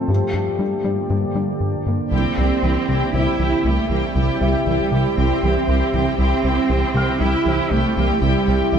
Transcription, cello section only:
0.09 G2
0.35 G2
0.60 G2
0.85 G2
1.10 G2
1.36 G2
1.87 G2
2.13 C4
3.14 E4
3.65 A3
3.90 A#3
4.04 A3
4.16 G3
4.67 G3
5.18 C4
6.19 C4
7.20 E4
7.72 A3
7.97 A#3
8.11 A3
8.22 G3
8.73 G3

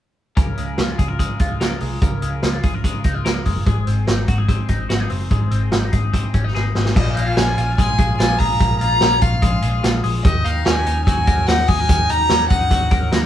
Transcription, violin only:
6.97 D#5
7.17 F5
7.37 G#5
7.78 G#5
8.18 G#5
8.38 A#5
8.80 A#5
9.22 F5
10.24 D#5
10.45 F5
10.65 G#5
11.06 G#5
11.47 F#5
11.68 G#5
12.10 A#5
12.50 F#5

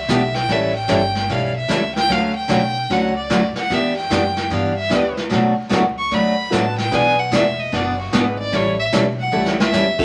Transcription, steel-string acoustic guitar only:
0.09 E3 B3 D4 G4
0.49 E3 G3 C#4 E4 A4
0.88 E3 G3 C#4 E4 A4
1.30 E3 G3 C#4 E4 A4
1.68 E3 G3 C#4 E4 A4
2.09 D3 F#3 A3 C#4 F#4
2.48 D3 F#3 A3 C#4 F#4
2.90 D3 F#3 A3 C#4 F#4
3.30 D3 F#3 A3 C#4 F#4
3.70 E3 B3 D4 G4
4.10 E3 B3 D4 G4
4.50 E3 B3 D4 G4
4.90 E3 B3 D4 G4
5.29 B2 F#3 A3 D4 F#4
5.69 B2 F#3 A3 D4 F#4
6.11 B2 F#3 A3 D4 F#4
6.52 B2 F#3 A3 D4 F#4
6.91 B2 E3 B3 D4 G#4
7.31 B2 E3 B3 D4 G#4
7.72 B2 E3 B3 D4 G#4
8.13 B2 E3 B3 D4 G#4
8.52 E3 G3 C#4 E4 A4
8.92 E3 G3 C#4 E4 A4
9.32 E3 G3 C#4 E4 A4
9.73 E3 G3 C#4 E4 A4

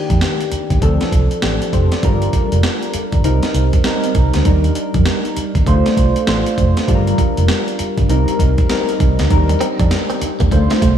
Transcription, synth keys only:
Already playing: D#3 A#3 D4 G4
0.81 E3 C4 D4 A4
0.88 F3
1.43 D4 G4
1.62 D4 A4
1.74 G4 C5
1.92 A4 D5
2.04 G3 D4 F4 A#4
3.24 G3 C4 D#4 A#4
3.85 G3 C4 D#4 A#4
4.45 G3 D4 D#4 A#4
5.66 A3 D4 F4 C5
6.27 A3 D4 F4 C5
6.88 G3 D4 F4 A4
6.95 A#4
8.09 G3 C4 D#4 A#4
8.70 G3 C4 D#4 A#4
9.30 F#3 D4 D#4 A#4
9.37 G3
10.51 A3 D4 F4 C5

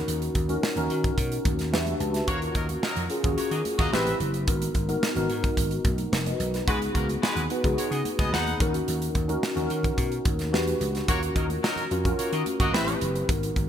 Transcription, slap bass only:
0.08 D#2
0.35 D#2
0.77 D#2
0.91 D#3
1.18 B2
1.46 D#2
1.73 E2
2.00 C#2
2.28 D#2
2.55 D#2
2.97 F2
3.24 D#2
3.37 muted slap bass stroke
3.51 D#3
3.79 D#2
3.93 A1
4.20 F#1
4.48 G#1
4.75 G#1
5.16 G#1
5.30 G#2
5.57 G#1
5.85 B1
6.12 F1
6.40 B1
6.68 C#2
6.95 C#2
7.36 D#2
7.64 C#2
7.78 muted slap bass stroke
7.91 C#3
8.19 C#2
8.33 D#2
8.60 D#2
8.88 D#2
9.15 D#2
9.57 D#2
9.71 D#3
9.98 B2
10.26 D#2
10.53 E2
10.80 C#2
11.09 D#2
11.36 D#2
11.91 F2
12.19 muted slap bass stroke
12.32 D#3
12.60 D#2
12.74 A1
13.02 F#1
13.29 G#1
13.56 G#1

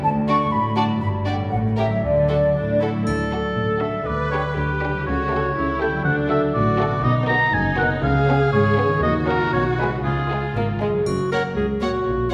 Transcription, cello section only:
0.03 D2
0.52 A2
1.01 G2
1.51 A2
2.03 D3
2.55 A2
3.07 D3
3.57 A2
4.06 D3
4.57 D3
5.06 C#3
5.56 C#3
6.06 D3
6.55 A2
7.05 B2
7.54 F#2
8.04 C#3
8.53 G#2
9.03 D#3
9.53 B2
10.04 C#3
10.55 G#2
11.06 F#2
11.57 C#2
12.06 A#2

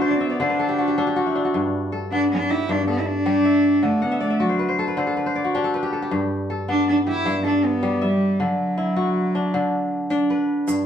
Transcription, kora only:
Already playing: D3 F#4 D5 E5 F#5 A5
0.01 C5
0.11 D5
0.21 E5
0.30 D5
0.40 D3 C5
0.49 B4
0.59 A4
0.69 G4
0.78 F#4
0.88 G4
0.98 D4 A4
1.07 G4
1.16 F#4
1.26 E4
1.35 D4
1.45 F#4
1.54 G2
1.92 A4
2.12 B3
2.50 G4
2.69 G2
2.88 A4
3.26 G3 G4
3.45 E5
3.83 D3
4.02 F#5
4.12 E5
4.20 D5
4.30 E5
4.40 F#4 D5
4.49 C5
4.59 B4
4.69 C5
4.79 A4
4.88 B4
4.97 D3 C5
5.07 A4
5.17 B4
5.26 C5
5.35 D5
5.44 F#4
5.55 D4 G4
5.64 A4
5.74 B4
5.83 G4
5.93 A4
6.02 G4
6.11 G2
6.50 A4
6.68 B3
7.07 G4
7.26 G2
7.44 A4
7.83 G3
8.02 E5
8.40 D3
8.78 E4
8.96 F#4
9.35 D4
9.54 D3
10.10 D4
10.30 B4
10.68 G2

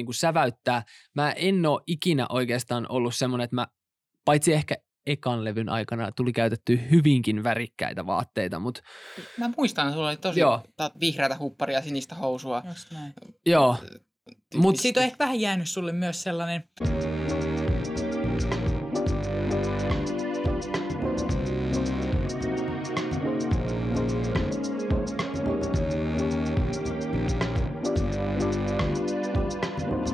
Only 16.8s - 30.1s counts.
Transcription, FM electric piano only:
Already playing: A#3 C#4 D#4 G4 C#5
17.25 A#3 C#4 D#4
17.30 G4 C#5
18.92 B3 D4 F4 G4 D5
19.46 B3 D4 F4
19.51 G4 D5
20.44 B3 D4 F4 G4 D5
20.99 A#3 C4 D#4
21.03 F#4 C5
21.70 A#3 C4 D#4
21.75 F#4 C5
23.21 A#3 C#4 D#4
23.25 G#4 C5
23.91 A#3 C#4 D#4
23.95 G#4 C5
24.88 A#3 C#4 D#4 G#4 C5
25.43 A#3 C#4 D#4
25.47 G4 C#5
26.15 A#3 C#4 D#4
26.19 G4 C#5
27.83 B3 D4 F4 G4 D5
28.36 B3 D4 F4
28.41 G4 D5
29.33 B3 D4 F4 G4 D5
29.87 A#3 C4 D#4
29.91 F#4 C5

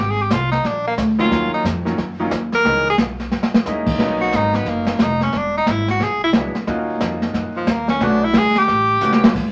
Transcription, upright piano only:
1.18 D#3 F#3 A#3 C#4 F4
1.85 D#3 F#3 A#3 C#4 F4
2.20 D#3 F#3 A#3 C#4 F4
2.65 E3 G#3 B3 C#4 D#4
3.67 G#3 A#3 C#4 D#4 E4
4.00 F#3 A#3 B3 C#4 D#4
6.35 F#3 G#3 B3 D4 E4
6.67 A#3 C#4 D#4 F4 F#4
8.01 A3 B3 C#4 D4 F#4
9.02 A3 B3 C#4 E4 F#4

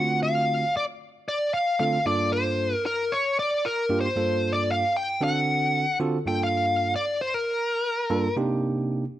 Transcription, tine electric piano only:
Already playing: D3 A3 C4 F4 F#4
1.80 D3 A3 C4 F4 A4
2.06 G2 A#3 D4 F4 A4
3.89 G2 A#3 D4 F4 G4
4.16 G2 A#3 D4 F4 A4
5.21 D3 C4 D4 F#4 A4
6.00 D3 C4 F4 F#4 A4
6.26 G2 A#3 D4 F4 A4
8.10 G2 A#3 D4 F4 A4
8.36 C3 A#3 D4 D#4 G4

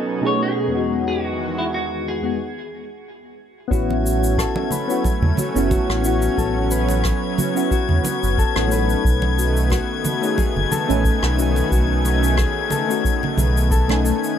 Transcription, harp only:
3.71 F#4
4.38 A4
4.71 B4
5.38 F#4
5.71 F#4
6.38 A4
6.71 B4
7.38 F#4
7.71 F#4
8.38 A4
8.72 B4
9.38 F#4
9.71 F#4
10.38 G#4
10.71 A4
11.38 F#4
11.72 F#4
12.38 G#4
12.71 A4
13.38 G#4
13.71 A4
14.04 A4

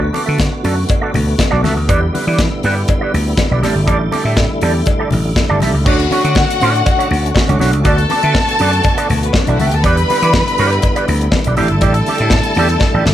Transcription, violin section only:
5.86 F#4 F#5
7.84 A4 A5
9.25 B3 B4
9.33 C#4 C#5
9.43 D4 D5
9.49 E4 E5
9.57 F#4 F#5
9.66 G4 G5
9.74 A4 A5
9.82 B4 B5
11.57 A4 A5

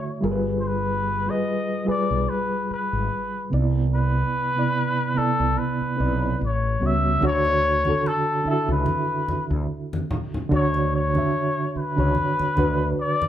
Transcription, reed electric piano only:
Already playing: D3 A3 E4 F#4 C#5 D5 E5
0.21 G3 F4 G#4
0.25 A#4
0.31 B4
1.26 G3 F4 G#4
1.31 B4
1.85 G3 F4 G#4
1.89 B4
3.50 C3 B3 D#4
3.54 D5
3.59 E4
4.55 C3 B3 E4
4.59 D5
5.14 C3 B3 E4
5.18 D5
5.97 C4 E4 B4
6.01 D5
6.79 A2 G3 B3 F#4 C#5
7.21 D3 D4 F#4
7.25 C#5
7.85 D3 D4 F#4
7.89 A4
8.43 D3 D4 E4
8.48 E5
8.52 F#4
10.49 D3 D4 F#4
10.54 C#5
11.14 D3 D4 F#4
11.18 E5
11.96 D3 D4 F#4
12.00 C#5
12.55 D3 D4 F#4
12.59 B4

